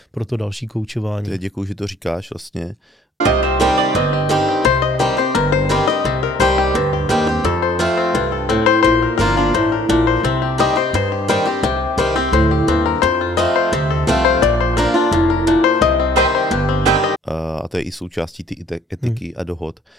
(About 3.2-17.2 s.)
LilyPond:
<<
  \new Staff \with { instrumentName = "Mandolin" } { \time 4/4 \key c \dorian \tempo 4 = 172 ees''8 c''8 bes'8 d''8 ees''4.~ ees''16 r16 | r1 | r1 | r1 |
r1 | r1 | r1 | r1 |
r1 | r4 <c' g' ees'' g''>16 r4. r16 <c' g' ees'' g''>16 r8. | }
  \new Staff \with { instrumentName = "Five-string banjo" } { \time 4/4 \key c \dorian << { r1 | c''8 ees''8 g'4 bes'8 c''4 ees''8~ | ees''8 bes'8 c''8 g'4 r8 g'4 | a'4 r2 r8 c''8 |
c''4 bes'2~ bes'8 r8 | r4 ees''4 c''4 c''4 | g'2~ g'8 r4 bes'8 | c''4 ees''4 r4. c''8 |
d''4 bes'4 r4. c''8 | ees''4 c''4 r4. ees''8 | } \\ { g'8 c'8 g'8 g'8 c'8 g'8 g'8 g'8 | r4. c''4. g4 | c'4. r8 c'8 g'4 g'8 | r8 c''8 f'8 c'8 f'8 a'8 c'4 |
r8 bes'4 d'8 c''8 bes'8 d'8 c''8 | c'8 g'4 c''4 g'4 g'8~ | g'4 c''8 c'8 c''8 g'8 c'4 | r8 f'4 c''8 c'8 a'8 a4 |
r8 c''4 d'8 f'8 bes'8 d'4 | r8 c'4 c''8 g'8 c'8 g'4 | } >> }
  \new Staff \with { instrumentName = "Steel-string acoustic guitar" } { \time 4/4 \key c \dorian << { r4 <ees g c' g'>4 r4 <ees g c' g'>4 | r4 <ees g c' g'>8 <c' g'>8 r4 <ees g c' g'>8 <c' g'>8 | r4 <ees g c' g'>4 r4 <ees g c' g'>8 <c' g'>8 | r4 <f a c' f'>4 r2 |
r4 <f bes d' f'>8 <d' f'>8 r2 | r4 <ees g c' g'>8 <c' g'>8 r4 <ees g c' g'>8 <c' g'>8 | r4 <ees g c' g'>8 <c' g'>8 r2 | r4 <f a c' f'>4 r4 <f a c' f'>4 |
r4 <f bes d' f'>8 <d' f'>8 r2 | r4 <ees g c' g'>4 r4 <ees g c' g'>4 | } \\ { c2 g,2 | c2 g,2 | c2 g,2 | f,2 g,4 a,4 |
bes,2 a,4 bes,4 | c2 g,2 | c2 a,4 g,4 | f,2 c2 |
bes,2 a,4 bes,4 | c2 g,2 | } >> }
  \new Staff \with { instrumentName = "Upright bass" } { \clef bass \time 4/4 \key c \dorian c,2 g,,2 | c,2 g,,2 | c,4 c,4 d,4 ees,4 | f,2 c,2 |
bes,,4 g,,4 a,,4 bes,,4 | c,2 g,2 | c,4 c,4 d,4 ees,4 | f,2 d,4 c,4 |
bes,,2 f,,2 | c,2 g,,2 | }
>>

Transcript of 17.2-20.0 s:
a to je i součástí ty etiky hmm. a dohod,